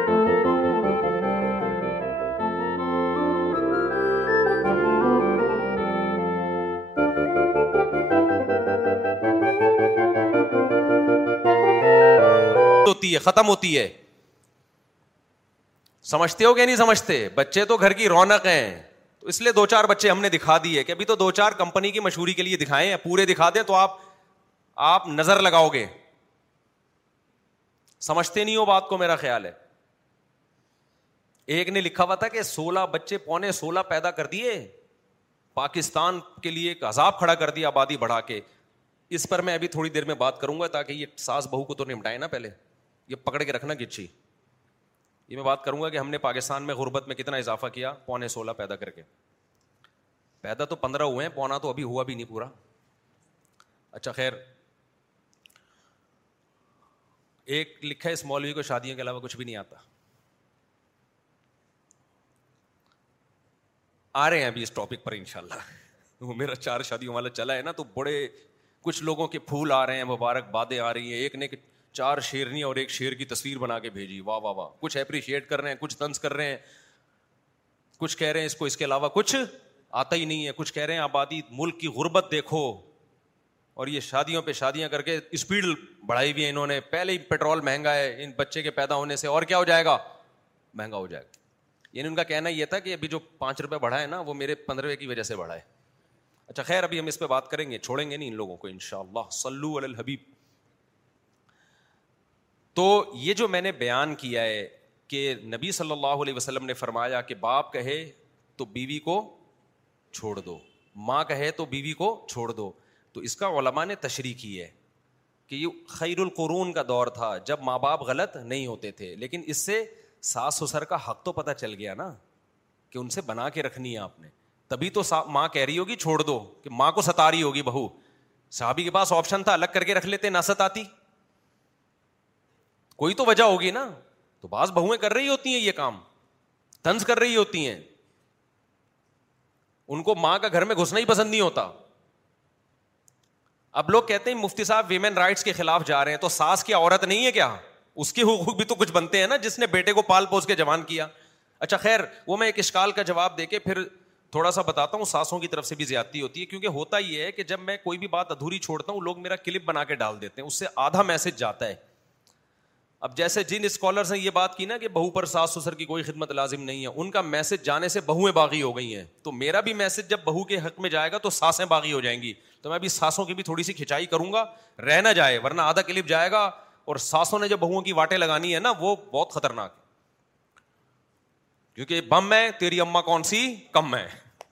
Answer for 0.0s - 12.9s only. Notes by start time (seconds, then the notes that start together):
0.07 F2 A3 A4 A5
0.26 F2 A#3 A4 A#5
0.44 F2 C4 F4 A4 C6
0.62 F2 A4
0.74 A3 A5
0.82 D2 G3 A4 G5
1.02 D2 F3 A4 F5
1.21 C2 G3 A4 C5 G5
1.41 C2 A4
1.60 C2 F3 A4 C5 F5
1.81 C2 A4 D5
2.00 C2 E4 E5
2.19 C2 E4
2.39 F2 A3 A4 A5
2.58 A#3 A#5
2.77 C4 A4 C6
3.15 D4 F4 D6
3.34 C4 C6
3.53 C2 E4 G4 E6
3.71 F4 F6
3.90 E4 G4 G6
4.27 E4 A4 A6
4.45 G4 G6
4.64 D2 G3 F4 G5
4.82 A3 A5
5.01 D2 B3 G4 B5
5.19 G3 G4 G5
5.38 C2 A#3 G4 A#4 A#5
5.48 A3 A5
5.58 G3 G5
5.77 F2 G3 A4 G5
6.18 F3 A4 F5
6.97 D2 D4 D5 F5
7.16 D2 D5 F5
7.26 F4 F5
7.35 D2 D5 F5
7.54 D2 A4 D5 F5 A5
7.72 D2 G4 D5 F5 G5
7.92 D2 F4 D5 F5
8.10 G2 E4 E5 G5
8.29 G2 E5 G5
8.39 C4 C5
8.48 G2 A#3 A#4 E5 G5
8.66 G2 E5 G5
8.84 G2 E5 G5
9.03 G2 E5 G5
9.22 A2 E4 C#5 E5 G5
9.41 A2 G4 C#5 G5
9.60 A2 A4 C#5 G5 A5
9.78 A2 G4 C#5 G5
9.97 A2 F4 C#5 F5 G5
10.14 A2 E4 C#5 E5 G5
10.33 A#2 D4 D5 F5
10.51 A#2 C4 C5 D5 F5
10.70 A#2 D4 D5 F5
10.88 A#2 D5 F5
11.07 A#2 D5 F5
11.25 A#2 D5 F5
11.44 A#2 F4 F5 A#5
11.63 G4 G5
11.81 C3 A#4 E5 A5 A#5
12.00 G5
12.18 A2 D5 F5 D6
12.55 B2 B4 G5 B5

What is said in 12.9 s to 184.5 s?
ہوتی ہے ختم ہوتی ہے سمجھتے ہو کہ نہیں سمجھتے بچے تو گھر کی رونق ہیں تو اس لیے دو چار بچے ہم نے دکھا دیے کہ ابھی تو دو چار کمپنی کی مشہوری کے لیے دکھائے ہیں پورے دکھا دیں تو آپ آپ نظر لگاؤ گے سمجھتے نہیں ہو بات کو میرا خیال ہے ایک نے لکھا ہوا تھا کہ سولہ بچے پونے سولہ پیدا کر دیے پاکستان کے لیے ایک عذاب کھڑا کر دیا آبادی بڑھا کے اس پر میں ابھی تھوڑی دیر میں بات کروں گا تاکہ یہ ساس بہو کو تو نمٹائے نا پہلے یہ پکڑ کے رکھنا گچی یہ میں بات کروں گا کہ ہم نے پاکستان میں غربت میں کتنا اضافہ کیا پونے سولہ پیدا کر کے پیدا تو پندرہ ہوئے ہیں پونا تو ابھی ہوا بھی نہیں پورا اچھا خیر ایک لکھا ہے اس مولوی کو شادیوں کے علاوہ کچھ بھی نہیں آتا آ رہے ہیں ابھی اس ٹاپک پر وہ میرا چار شادیوں والا چلا ہے نا تو بڑے کچھ لوگوں کے پھول آ رہے ہیں مبارک بادیں آ رہی ہیں ایک نے چار شیرنی اور ایک شیر کی تصویر بنا کے بھیجی واہ واہ واہ کچھ اپریشیٹ کر رہے ہیں کچھ تنس کر رہے ہیں کچھ کہہ رہے ہیں اس کو اس کے علاوہ کچھ آتا ہی نہیں ہے کچھ کہہ رہے ہیں آبادی ملک کی غربت دیکھو اور یہ شادیوں پہ شادیاں کر کے اسپیڈ بڑھائی ہوئی ہے انہوں نے پہلے ہی پیٹرول مہنگا ہے ان بچے کے پیدا ہونے سے اور کیا ہو جائے گا مہنگا ہو جائے گا یعنی ان کا کہنا یہ تھا کہ ابھی جو پانچ روپے بڑھا ہے نا وہ میرے پندرہ کی وجہ سے بڑھا ہے اچھا خیر ابھی ہم اس پہ بات کریں گے چھوڑیں گے نہیں ان لوگوں کو ان شاء اللہ سلو الحبیب تو یہ جو میں نے بیان کیا ہے کہ نبی صلی اللہ علیہ وسلم نے فرمایا کہ باپ کہے تو بیوی کو چھوڑ دو ماں کہے تو بیوی کو چھوڑ دو تو اس کا علماء نے تشریح کی ہے کہ یہ خیر القرون کا دور تھا جب ماں باپ غلط نہیں ہوتے تھے لیکن اس سے ساس سسر کا حق تو پتہ چل گیا نا کہ ان سے بنا کے رکھنی ہے آپ نے تبھی تو ماں کہہ رہی ہوگی چھوڑ دو کہ ماں کو ستا رہی ہوگی بہو صحابی کے پاس آپشن تھا الگ کر کے رکھ لیتے نہ ستا کوئی تو وجہ ہوگی نا تو بعض بہویں کر رہی ہوتی ہیں یہ کام تنز کر رہی ہوتی ہیں ان کو ماں کا گھر میں گھسنا ہی پسند نہیں ہوتا اب لوگ کہتے ہیں مفتی صاحب ویمن رائٹس کے خلاف جا رہے ہیں تو ساس کی عورت نہیں ہے کیا اس کے حقوق بھی تو کچھ بنتے ہیں نا جس نے بیٹے کو پال پوس کے جوان کیا اچھا خیر وہ میں ایک اشکال کا جواب دے کے پھر تھوڑا سا بتاتا ہوں ساسوں کی طرف سے بھی زیادتی ہوتی ہے کیونکہ ہوتا یہ ہے کہ جب میں کوئی بھی بات ادھوری چھوڑتا ہوں لوگ میرا کلپ بنا کے ڈال دیتے ہیں اس سے آدھا میسج جاتا ہے اب جیسے جن اسکالرس نے یہ بات کی نا کہ بہو پر ساس سسر کی کوئی خدمت لازم نہیں ہے ان کا میسج جانے سے بہویں باغی ہو گئی ہیں تو میرا بھی میسج جب بہو کے حق میں جائے گا تو ساسیں باغی ہو جائیں گی تو میں بھی ساسوں کی تھوڑی سی کھنچائی کروں گا رہ نہ جائے ورنہ آدھا کلپ جائے گا اور ساسوں نے جب بہوؤں کی واٹیں لگانی ہے نا وہ بہت خطرناک کیونکہ بم ہے تیری اما کون سی کم ہے